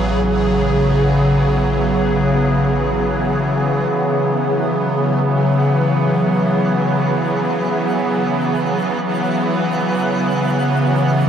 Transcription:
0.00 3.86 A1 medium
0.00 11.29 C#3 medium
0.00 11.29 E3 medium
0.00 11.29 F#3 medium
0.00 11.29 B3 medium
0.00 11.29 G#4 medium
0.00 3.85 F#5 medium
3.86 11.29 F#5 medium

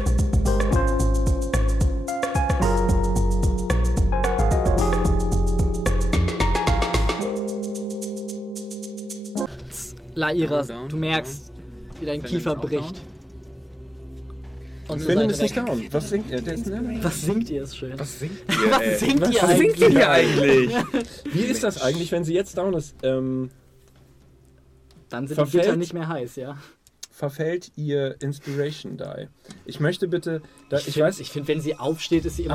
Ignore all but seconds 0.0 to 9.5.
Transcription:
0.00 0.41 G#3 medium
0.00 0.42 G4 medium
0.00 0.42 A#4 medium
0.00 0.43 C5 medium
0.06 0.17 A#1 medium
0.06 shaker medium
0.19 kick loud
0.19 shaker medium
0.33 0.44 G#1 medium
0.33 kick loud
0.33 shaker medium
0.45 0.70 G1 medium
0.45 0.72 G#3 medium
0.45 0.73 G4 medium
0.45 0.73 A#4 medium
0.45 0.74 C5 medium
0.45 open hi-hat medium
0.45 shaker medium
0.60 cross-stick medium
0.60 shaker soft
0.71 0.97 G#1 loud
0.71 2.57 C#4 medium
0.71 2.58 F4 medium
0.71 kick loud
0.71 shaker medium
0.76 2.60 C5 medium
0.88 shaker medium
1.00 1.48 G#1 loud
1.00 shaker medium
1.15 shaker medium
1.27 kick loud
1.27 shaker medium
1.42 shaker soft
1.54 2.02 G#1 loud
1.54 cross-stick loud
1.54 shaker loud
1.69 shaker medium
1.81 kick loud
1.81 shaker medium
2.08 2.33 F5 medium
2.08 shaker medium
2.23 cross-stick loud
2.23 shaker medium
2.35 2.60 G#5 medium
2.35 kick loud
2.35 shaker medium
2.50 kick loud
2.50 cross-stick medium
2.50 shaker medium
2.60 2.86 F#1 loud
2.60 4.73 F#3 medium
2.60 3.94 F4 medium
2.60 3.95 G#4 medium
2.60 2.87 A#5 medium
2.60 open hi-hat medium
2.60 shaker medium
2.65 3.96 A#4 medium
2.77 shaker medium
2.89 3.13 F#1 loud
2.89 kick loud
2.89 shaker medium
3.04 shaker medium
3.16 3.64 F#1 loud
3.16 shaker medium
3.31 shaker medium
3.43 kick loud
3.43 shaker medium
3.58 shaker medium
3.70 3.94 A#1 loud
3.70 cross-stick loud
3.70 shaker loud
3.85 shaker medium
3.97 4.34 F#1 loud
3.97 kick loud
3.97 shaker medium
4.12 4.24 C5 medium
4.12 4.24 G#5 medium
4.24 4.39 A#4 medium
4.24 4.38 F#5 medium
4.24 cross-stick loud
4.24 shaker medium
4.39 4.50 G#1 medium
4.39 4.51 G#4 medium
4.39 4.51 F5 medium
4.39 shaker medium
4.51 4.66 F#4 medium
4.51 4.65 D#5 medium
4.51 kick loud
4.51 shaker medium
4.66 4.77 F#1 medium
4.66 4.92 F4 medium
4.66 4.92 C#5 medium
4.66 kick loud
4.66 shaker medium
4.76 5.02 F1 loud
4.76 6.89 F3 medium
4.76 6.90 D#4 medium
4.76 6.91 G4 medium
4.76 open hi-hat medium
4.76 shaker loud
4.81 6.92 G#4 medium
4.93 cross-stick medium
4.93 shaker soft
5.05 5.29 F1 medium
5.05 kick loud
5.05 shaker medium
5.20 shaker medium
5.32 5.80 F1 loud
5.32 shaker medium
5.47 shaker medium
5.59 kick loud
5.59 shaker medium
5.74 shaker soft
5.86 6.10 F1 loud
5.86 cross-stick loud
5.86 shaker loud
6.01 shaker medium
6.13 6.27 F2 loud
6.13 kick loud
6.13 snare medium
6.13 shaker medium
6.28 snare medium
6.28 shaker soft
6.40 6.54 F1 loud
6.40 6.54 A#5 medium
6.40 snare medium
6.40 shaker medium
6.55 6.67 G#5 medium
6.55 snare medium
6.55 shaker medium
6.67 6.81 G#1 loud
6.67 7.18 F5 medium
6.67 kick loud
6.67 snare medium
6.67 shaker medium
6.82 snare medium
6.82 shaker medium
6.94 7.07 G#1 loud
6.94 snare loud
6.94 open hi-hat medium
6.94 shaker medium
7.09 snare loud
7.09 shaker soft
7.19 9.32 G#3 medium
7.19 9.33 G4 medium
7.19 9.34 A#4 medium
7.19 shaker medium
7.24 9.35 C5 medium
7.36 shaker soft
7.48 shaker medium
7.63 shaker medium
7.75 shaker medium
7.90 shaker soft
8.02 shaker medium
8.17 shaker medium
8.29 shaker medium
8.56 shaker medium
8.71 shaker medium
8.83 shaker medium
8.98 shaker medium
9.10 shaker medium
9.25 shaker soft
9.35 9.46 G#3 medium
9.35 9.46 C#4 medium
9.35 9.46 F4 medium
9.35 shaker medium
9.41 9.46 C5 medium

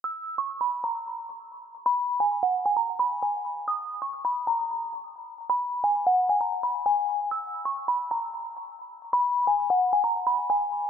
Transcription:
0.04 0.36 E6 medium
0.38 0.57 C#6 medium
0.61 0.80 B5 medium
0.84 1.82 A#5 medium
1.86 2.18 B5 loud
2.20 2.39 G#5 medium
2.43 2.62 F#5 medium
2.66 2.75 G#5 medium
2.77 2.96 A#5 medium
2.99 3.19 B5 medium
3.23 3.65 G#5 medium
3.68 4.00 D#6 medium
4.02 4.21 C#6 medium
4.25 4.44 B5 medium
4.47 5.46 A#5 medium
5.50 5.82 B5 medium
5.84 6.03 G#5 medium
6.07 6.26 F#5 medium
6.29 6.39 G#5 medium
6.41 6.60 A#5 medium
6.63 6.82 B5 medium
6.86 7.29 G#5 medium
7.31 7.63 E6 medium
7.65 7.85 C#6 medium
7.88 8.07 B5 medium
8.11 9.09 A#5 medium
9.13 9.45 B5 loud
9.47 9.66 G#5 medium
9.70 9.89 F#5 medium
9.93 10.02 G#5 medium
10.04 10.23 A#5 medium
10.27 10.46 B5 medium
10.50 10.90 G#5 medium

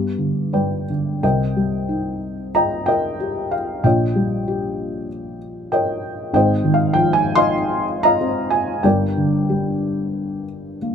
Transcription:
0.00 0.54 G2 soft
0.00 1.20 B3 soft
0.00 0.85 G4 soft
0.18 0.88 D3 soft
0.53 1.22 G2 soft
0.53 1.19 B4 soft
0.53 1.19 D5 soft
0.53 1.22 G5 soft
0.90 1.23 D3 soft
1.23 3.80 C2 soft
1.23 3.80 C3 soft
1.23 2.51 A#4 medium
1.23 2.51 D#5 medium
1.23 2.51 G5 medium
1.57 2.84 G3 soft
1.89 3.16 D#4 soft
2.55 2.87 D#5 medium
2.55 2.85 G5 medium
2.55 2.89 A#5 medium
2.86 3.81 A#4 medium
2.86 3.81 D#5 medium
2.86 3.54 G5 medium
3.20 3.82 G4 soft
3.51 3.85 F5 medium
3.84 6.30 A#1 soft
3.84 6.30 A#2 medium
3.84 5.07 C#5 medium
3.84 5.07 D#5 soft
3.84 5.06 G5 medium
4.16 5.38 G3 soft
4.48 5.69 G4 soft
5.72 6.33 A#4 medium
5.72 6.31 C#5 medium
5.72 6.31 D#5 medium
5.72 6.32 G5 medium
6.33 8.80 G#1 medium
6.33 8.80 G#2 medium
6.33 7.54 C5 medium
6.33 7.36 D#5 medium
6.33 6.76 G5 medium
6.64 7.85 D#3 medium
6.74 6.95 F5 medium
6.93 8.17 F3 medium
6.93 7.15 G5 medium
7.13 7.36 G#5 medium
7.35 8.04 D#5 medium
7.35 8.04 F5 medium
7.35 8.07 C6 loud
8.03 8.80 D#5 medium
8.03 8.81 F5 medium
8.03 8.53 A#5 loud
8.21 8.83 C4 medium
8.50 8.85 G#5 medium
8.83 10.94 G1 medium
8.83 10.94 G2 medium
8.83 10.78 A#4 medium
8.83 10.78 D5 medium
8.83 10.77 G5 medium
9.17 10.44 D3 soft
9.50 10.78 G3 soft
10.82 10.94 A#3 soft

